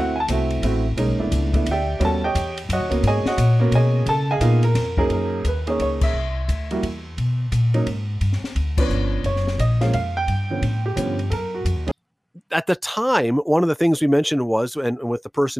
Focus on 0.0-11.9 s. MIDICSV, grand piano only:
0, 0, Header, 1, 2, 480
1, 0, Start_track
1, 0, Tempo, 344432
1, 1359, Time_signature, 3, 2, 24, 8
1, 16606, End_track
2, 0, Start_track
2, 0, Title_t, "Grand piano"
2, 0, Program_c, 0, 0
2, 0, Note_on_c, 0, 57, 76
2, 0, Note_on_c, 0, 60, 69
2, 0, Note_on_c, 0, 64, 69
2, 0, Note_on_c, 0, 66, 83
2, 0, Note_on_c, 0, 78, 92
2, 193, Note_off_c, 0, 57, 0
2, 195, Note_off_c, 0, 60, 0
2, 198, Note_off_c, 0, 64, 0
2, 201, Note_off_c, 0, 66, 0
2, 218, Note_on_c, 0, 80, 77
2, 236, Note_off_c, 0, 80, 0
2, 252, Note_off_c, 0, 78, 0
2, 281, Note_on_c, 0, 81, 99
2, 368, Note_off_c, 0, 81, 0
2, 410, Note_on_c, 0, 57, 73
2, 412, Note_on_c, 0, 60, 66
2, 418, Note_on_c, 0, 64, 70
2, 418, Note_on_c, 0, 66, 77
2, 867, Note_off_c, 0, 57, 0
2, 868, Note_off_c, 0, 60, 0
2, 871, Note_off_c, 0, 64, 0
2, 871, Note_off_c, 0, 66, 0
2, 891, Note_on_c, 0, 57, 76
2, 894, Note_on_c, 0, 60, 67
2, 897, Note_on_c, 0, 64, 71
2, 904, Note_on_c, 0, 66, 81
2, 1161, Note_off_c, 0, 57, 0
2, 1163, Note_off_c, 0, 60, 0
2, 1164, Note_off_c, 0, 64, 0
2, 1168, Note_off_c, 0, 66, 0
2, 1354, Note_on_c, 0, 56, 71
2, 1358, Note_on_c, 0, 61, 63
2, 1360, Note_on_c, 0, 58, 59
2, 1363, Note_on_c, 0, 63, 77
2, 1633, Note_off_c, 0, 56, 0
2, 1634, Note_off_c, 0, 61, 0
2, 1635, Note_off_c, 0, 58, 0
2, 1637, Note_off_c, 0, 63, 0
2, 1659, Note_on_c, 0, 57, 60
2, 1665, Note_on_c, 0, 59, 53
2, 1668, Note_on_c, 0, 62, 59
2, 1673, Note_on_c, 0, 64, 69
2, 2080, Note_off_c, 0, 57, 0
2, 2083, Note_off_c, 0, 59, 0
2, 2085, Note_off_c, 0, 62, 0
2, 2087, Note_off_c, 0, 64, 0
2, 2136, Note_on_c, 0, 57, 67
2, 2140, Note_on_c, 0, 59, 63
2, 2142, Note_on_c, 0, 62, 55
2, 2146, Note_on_c, 0, 64, 74
2, 2296, Note_off_c, 0, 57, 0
2, 2297, Note_off_c, 0, 59, 0
2, 2299, Note_off_c, 0, 62, 0
2, 2301, Note_off_c, 0, 64, 0
2, 2387, Note_on_c, 0, 76, 78
2, 2387, Note_on_c, 0, 79, 89
2, 2389, Note_on_c, 0, 67, 77
2, 2393, Note_on_c, 0, 74, 73
2, 2779, Note_on_c, 0, 59, 68
2, 2785, Note_on_c, 0, 55, 75
2, 2788, Note_on_c, 0, 61, 74
2, 2793, Note_on_c, 0, 66, 84
2, 2800, Note_off_c, 0, 76, 0
2, 2800, Note_off_c, 0, 79, 0
2, 2801, Note_off_c, 0, 67, 0
2, 2803, Note_off_c, 0, 74, 0
2, 2853, Note_on_c, 0, 81, 102
2, 2855, Note_on_c, 0, 69, 83
2, 3064, Note_off_c, 0, 59, 0
2, 3066, Note_off_c, 0, 55, 0
2, 3068, Note_off_c, 0, 61, 0
2, 3071, Note_off_c, 0, 66, 0
2, 3123, Note_off_c, 0, 81, 0
2, 3124, Note_off_c, 0, 69, 0
2, 3125, Note_on_c, 0, 79, 97
2, 3133, Note_on_c, 0, 73, 76
2, 3133, Note_on_c, 0, 75, 75
2, 3136, Note_on_c, 0, 67, 77
2, 3560, Note_off_c, 0, 79, 0
2, 3564, Note_off_c, 0, 73, 0
2, 3564, Note_off_c, 0, 75, 0
2, 3566, Note_off_c, 0, 67, 0
2, 3801, Note_on_c, 0, 78, 89
2, 3804, Note_on_c, 0, 66, 72
2, 3806, Note_on_c, 0, 73, 76
2, 3806, Note_on_c, 0, 75, 70
2, 4028, Note_off_c, 0, 66, 0
2, 4036, Note_on_c, 0, 58, 73
2, 4045, Note_on_c, 0, 59, 65
2, 4046, Note_on_c, 0, 61, 63
2, 4049, Note_on_c, 0, 66, 73
2, 4224, Note_off_c, 0, 78, 0
2, 4227, Note_off_c, 0, 73, 0
2, 4227, Note_off_c, 0, 75, 0
2, 4284, Note_on_c, 0, 80, 107
2, 4285, Note_on_c, 0, 68, 87
2, 4288, Note_on_c, 0, 73, 90
2, 4291, Note_on_c, 0, 75, 93
2, 4544, Note_off_c, 0, 75, 0
2, 4551, Note_off_c, 0, 66, 0
2, 4557, Note_off_c, 0, 68, 0
2, 4557, Note_off_c, 0, 73, 0
2, 4557, Note_off_c, 0, 80, 0
2, 4563, Note_on_c, 0, 78, 100
2, 4565, Note_on_c, 0, 75, 82
2, 4572, Note_on_c, 0, 66, 82
2, 4578, Note_on_c, 0, 73, 82
2, 4665, Note_off_c, 0, 58, 0
2, 4670, Note_off_c, 0, 59, 0
2, 4670, Note_off_c, 0, 61, 0
2, 4998, Note_off_c, 0, 78, 0
2, 4999, Note_off_c, 0, 75, 0
2, 5000, Note_off_c, 0, 66, 0
2, 5006, Note_off_c, 0, 73, 0
2, 5009, Note_on_c, 0, 58, 88
2, 5011, Note_on_c, 0, 59, 79
2, 5014, Note_on_c, 0, 61, 73
2, 5021, Note_on_c, 0, 66, 92
2, 5231, Note_on_c, 0, 80, 100
2, 5233, Note_on_c, 0, 68, 78
2, 5236, Note_on_c, 0, 73, 81
2, 5237, Note_on_c, 0, 75, 85
2, 5631, Note_off_c, 0, 58, 0
2, 5632, Note_off_c, 0, 59, 0
2, 5633, Note_off_c, 0, 61, 0
2, 5637, Note_off_c, 0, 66, 0
2, 5658, Note_off_c, 0, 80, 0
2, 5659, Note_off_c, 0, 68, 0
2, 5661, Note_off_c, 0, 73, 0
2, 5661, Note_off_c, 0, 75, 0
2, 5697, Note_on_c, 0, 81, 115
2, 5698, Note_on_c, 0, 69, 97
2, 5982, Note_off_c, 0, 69, 0
2, 5982, Note_off_c, 0, 81, 0
2, 6004, Note_on_c, 0, 80, 105
2, 6013, Note_on_c, 0, 75, 81
2, 6015, Note_on_c, 0, 77, 81
2, 6018, Note_on_c, 0, 68, 84
2, 6142, Note_on_c, 0, 59, 78
2, 6144, Note_on_c, 0, 58, 89
2, 6153, Note_on_c, 0, 63, 78
2, 6158, Note_on_c, 0, 65, 95
2, 6422, Note_off_c, 0, 59, 0
2, 6423, Note_off_c, 0, 58, 0
2, 6427, Note_off_c, 0, 63, 0
2, 6430, Note_off_c, 0, 65, 0
2, 6437, Note_off_c, 0, 80, 0
2, 6442, Note_off_c, 0, 75, 0
2, 6443, Note_off_c, 0, 77, 0
2, 6445, Note_off_c, 0, 68, 0
2, 6467, Note_on_c, 0, 70, 94
2, 6908, Note_off_c, 0, 70, 0
2, 6936, Note_on_c, 0, 70, 93
2, 6938, Note_on_c, 0, 42, 77
2, 6941, Note_on_c, 0, 61, 73
2, 6943, Note_on_c, 0, 63, 78
2, 6944, Note_on_c, 0, 58, 75
2, 6945, Note_on_c, 0, 68, 90
2, 7006, Note_off_c, 0, 70, 0
2, 7143, Note_on_c, 0, 70, 78
2, 7555, Note_off_c, 0, 42, 0
2, 7557, Note_off_c, 0, 61, 0
2, 7558, Note_off_c, 0, 58, 0
2, 7558, Note_off_c, 0, 63, 0
2, 7559, Note_off_c, 0, 68, 0
2, 7620, Note_off_c, 0, 70, 0
2, 7635, Note_on_c, 0, 71, 73
2, 7898, Note_on_c, 0, 58, 69
2, 7900, Note_off_c, 0, 71, 0
2, 7906, Note_on_c, 0, 63, 60
2, 7908, Note_on_c, 0, 68, 69
2, 7912, Note_on_c, 0, 61, 60
2, 7947, Note_on_c, 0, 73, 79
2, 8091, Note_off_c, 0, 73, 0
2, 8111, Note_on_c, 0, 73, 94
2, 8181, Note_off_c, 0, 73, 0
2, 8408, Note_on_c, 0, 76, 94
2, 8516, Note_off_c, 0, 58, 0
2, 8520, Note_off_c, 0, 63, 0
2, 8521, Note_off_c, 0, 68, 0
2, 8523, Note_off_c, 0, 61, 0
2, 9298, Note_off_c, 0, 76, 0
2, 9349, Note_on_c, 0, 58, 67
2, 9351, Note_on_c, 0, 55, 70
2, 9354, Note_on_c, 0, 64, 64
2, 9355, Note_on_c, 0, 66, 76
2, 9500, Note_off_c, 0, 58, 0
2, 9501, Note_off_c, 0, 55, 0
2, 9502, Note_off_c, 0, 64, 0
2, 9503, Note_off_c, 0, 66, 0
2, 10785, Note_on_c, 0, 58, 67
2, 10788, Note_on_c, 0, 54, 72
2, 10789, Note_on_c, 0, 63, 75
2, 10792, Note_on_c, 0, 61, 62
2, 10939, Note_off_c, 0, 58, 0
2, 10941, Note_off_c, 0, 54, 0
2, 10941, Note_off_c, 0, 63, 0
2, 10943, Note_off_c, 0, 61, 0
2, 12234, Note_on_c, 0, 53, 62
2, 12239, Note_on_c, 0, 62, 70
2, 12241, Note_on_c, 0, 59, 59
2, 12241, Note_on_c, 0, 61, 64
2, 12264, Note_on_c, 0, 71, 83
2, 12848, Note_off_c, 0, 53, 0
2, 12851, Note_off_c, 0, 59, 0
2, 12851, Note_off_c, 0, 61, 0
2, 12851, Note_off_c, 0, 62, 0
2, 12853, Note_off_c, 0, 71, 0
2, 12902, Note_on_c, 0, 73, 87
2, 13380, Note_on_c, 0, 75, 86
2, 13385, Note_off_c, 0, 73, 0
2, 13656, Note_off_c, 0, 75, 0
2, 13668, Note_on_c, 0, 56, 59
2, 13671, Note_on_c, 0, 53, 69
2, 13671, Note_on_c, 0, 58, 57
2, 13673, Note_on_c, 0, 77, 87
2, 13676, Note_on_c, 0, 61, 73
2, 13823, Note_off_c, 0, 56, 0
2, 13824, Note_off_c, 0, 53, 0
2, 13824, Note_off_c, 0, 58, 0
2, 13827, Note_off_c, 0, 61, 0
2, 13830, Note_off_c, 0, 77, 0
2, 13855, Note_on_c, 0, 77, 97
2, 14133, Note_off_c, 0, 77, 0
2, 14172, Note_on_c, 0, 79, 113
2, 14637, Note_on_c, 0, 50, 58
2, 14638, Note_on_c, 0, 59, 51
2, 14643, Note_on_c, 0, 53, 51
2, 14649, Note_on_c, 0, 61, 57
2, 14788, Note_off_c, 0, 50, 0
2, 14788, Note_off_c, 0, 59, 0
2, 14791, Note_off_c, 0, 53, 0
2, 14793, Note_off_c, 0, 61, 0
2, 15064, Note_off_c, 0, 79, 0
2, 15129, Note_on_c, 0, 67, 88
2, 15270, Note_on_c, 0, 53, 55
2, 15271, Note_on_c, 0, 50, 57
2, 15275, Note_on_c, 0, 59, 57
2, 15281, Note_on_c, 0, 61, 68
2, 15552, Note_off_c, 0, 50, 0
2, 15552, Note_off_c, 0, 53, 0
2, 15554, Note_off_c, 0, 59, 0
2, 15557, Note_off_c, 0, 61, 0
2, 15687, Note_off_c, 0, 67, 0
2, 15751, Note_on_c, 0, 69, 67
2, 15779, Note_off_c, 0, 69, 0
2, 15787, Note_on_c, 0, 70, 84
2, 16089, Note_on_c, 0, 66, 78
2, 16090, Note_off_c, 0, 70, 0
2, 16526, Note_off_c, 0, 66, 0
2, 16537, Note_on_c, 0, 56, 65
2, 16540, Note_on_c, 0, 51, 68
2, 16545, Note_on_c, 0, 58, 65
2, 16552, Note_on_c, 0, 61, 73
2, 16606, Note_off_c, 0, 51, 0
2, 16606, Note_off_c, 0, 56, 0
2, 16606, Note_off_c, 0, 58, 0
2, 16606, Note_off_c, 0, 61, 0
2, 16606, End_track
0, 0, End_of_file